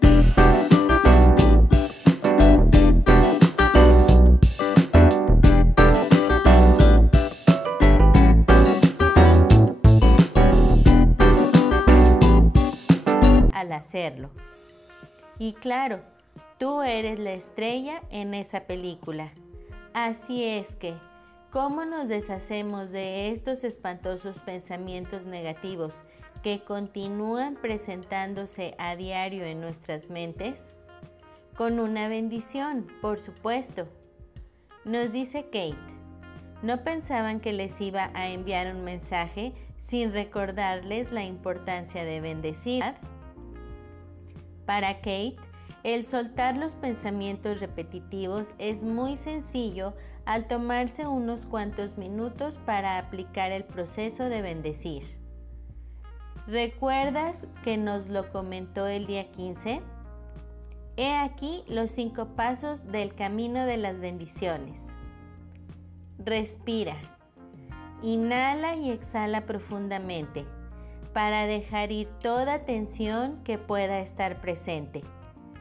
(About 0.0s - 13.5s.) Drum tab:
CC |x---------------|----------------|----------------|----------------|
HH |--o-x-oxx-o-xxx-|x-o-x-o-x-o-xxx-|x-o-x-o-x-o-x-x-|x-o-x-oxx-o-x-o-|
CP |----x-------x---|----x-------x---|----x-------x---|----x-------x---|
SD |----o-------o---|----o-------o---|----o-------o---|----o-------o---|
BD |o-------o-o-----|o-------o-o-----|o-------o-o-----|o-------o-o-----|

CC |----------------|
HH |x-o-x-oxx-o-xxx-|
CP |----x-------x---|
SD |----o-------o---|
BD |o-------o-o-----|